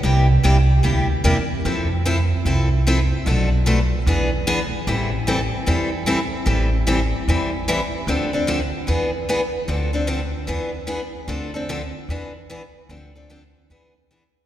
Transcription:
X:1
M:4/4
L:1/8
Q:"Swing" 1/4=149
K:Am
V:1 name="Steel-string acoustic guitar"
[C,G,_B,EG] z [C,G,B,EG] z [C,G,B,EG] z [C,G,B,EG] z | [F,CEA] z [F,CEA] z [F,CEA] z [F,CEA] z | [B,,F,A,DA] z [B,,F,A,DA] z [E,B,D^G] z [E,B,DG] z | [E,G,CEA] z [E,G,CEA] z [E,G,CEA] z [E,G,CEA] z |
[E,G,CEA] z [E,G,CEA] z [E,G,CEA] z [E,G,CEA] z | [D,F,CDA] [CDA] [D,F,CDA] z [E,B,D^G] z [E,B,DG] z | [D,F,CDA] [CDA] [D,F,CDA] z [E,B,D^G] z [E,B,DG] z | [D,F,CDA] [CDA] [D,F,CDA] z [E,B,D^G] z [E,B,DG] z |
[D,F,CDA] [CDA] [D,F,CDA] z [E,B,D^G] z [E,B,DG] z |]
V:2 name="Upright bass" clef=bass
C,,2 C,,2 D,,2 E,,2 | F,,4 C,,4 | B,,,4 E,,4 | A,,,4 E,,4 |
A,,,4 E,,4 | D,,4 E,,4 | D,,4 E,,4 | D,,4 E,,4 |
D,,4 E,,4 |]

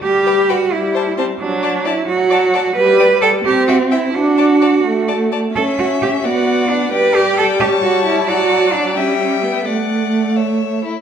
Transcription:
X:1
M:6/8
L:1/8
Q:3/8=87
K:Dmix
V:1 name="Violin"
z g g z a a | z a a z a a | z g g z g g | z a a z a a |
[K:D] e3 f3 | g3 a3 | a3 g3 | f3 e2 z |]
V:2 name="Violin"
z B B z c c | z d d z d d | z d d z e e | z d d z d d |
[K:D] e3 d3 | d3 c3 | d3 e3 | d3 c2 E |]
V:3 name="Cello"
G2 F E2 C | D2 E F3 | B2 A G F E | F4- F z |
[K:D] A F G F2 D | B G A G F E | F2 D C2 B, | A,4- A, z |]
V:4 name="Viola" clef=bass
G,3 G,3 | F,3 F,3 | G,3 C3 | D3 A,3 |
[K:D] C3 B,3 | G,6 | F,3 G,3 | A,4- A, z |]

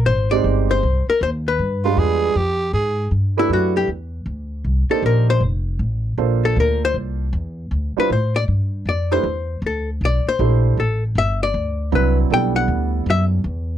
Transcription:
X:1
M:4/4
L:1/8
Q:"Swing" 1/4=157
K:Gmix
V:1 name="Hollow-body jazz guitar"
c d2 c2 _B c =B- | B6 z2 | [K:Clyd] z E F G z4 | z A _B c z4 |
z A _B c z4 | z B c d z2 d c- | c2 A z d c3 | A z e d3 B z |
g f3 e z3 |]
V:2 name="Tenor saxophone"
z8 | z F _A2 G2 A2 | [K:Clyd] z8 | z8 |
z8 | z8 | z8 | z8 |
z8 |]
V:3 name="Grand piano"
z [_A,C_EGc]3 z4 | z [G,_A,DFB]3 z4 | [K:Clyd] z [A,DEGB]3 z4 | z [_B,D_EGc]3 z4 |
[_B,D=FAc]4- [B,DFAc] z3 | z [G,DE=Fc] z4 z [A,DEGB] | z6 [A,DEGc]2 | z6 [F,CDEB]2 |
[G,B,DEA]4- [G,B,DEA] z3 |]
V:4 name="Upright bass" clef=bass
_A,,,2 G,,,2 C,, z _E,,2 | G,,2 E,,2 F,,2 _A,,2 | [K:Clyd] G,,2 F,,2 E,,2 D,,2 | C,, z _B,,,2 =F,,,2 A,,,2 |
_B,,,2 D,,2 C,,2 E,,2 | D,, z A,,2 G,,2 =F,,2 | E,,2 D,,2 B,,, z _B,,,2 | A,,,2 G,,,2 D,,2 C,,2 |
B,,,2 D,,2 F,,2 E,,2 |]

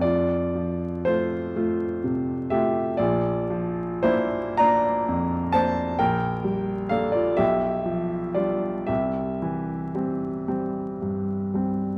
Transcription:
X:1
M:12/8
L:1/16
Q:3/8=40
K:F
V:1 name="Grand piano"
[Fd]4 [Fc]6 [Ge]2 [Fd]4 [Ec]2 [db]4 [ca]2 | [Bg]4 [Af] [Fd] [Ge]4 [Fd]2 [Ge]6 z6 |]
V:2 name="Grand piano" clef=bass
F,,2 F,2 A,2 [A,F]2 C,2 [A,F]2 B,,,2 F,2 [B,D]2 [B,D]2 F,,2 [B,D]2 | B,,,2 G,2 [B,D]2 =B,,,2 F,2 [G,D]2 C,,2 E,2 [G,C]2 [G,C]2 G,,2 [G,C]2 |]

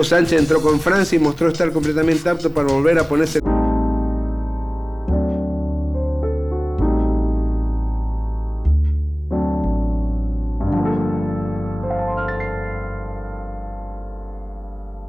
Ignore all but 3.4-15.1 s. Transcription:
X:1
M:4/4
L:1/16
Q:"Swing" 1/4=62
K:Gm
V:1 name="Grand piano"
^G z8 z3 (3c2 A2 ^F2 | z16 | z4 [cfac'f'a'c'']12 |]
V:2 name="Grand piano"
[G,A,CE]8 [^F,A,CD]8 | [G,A,CE]8 z2 [^F,A,CD]6 | [G,,D,F,B,A]16 |]
V:3 name="Upright bass" clef=bass
A,,,8 D,,8 | A,,,8 D,,4 A,,,4 | G,,,16 |]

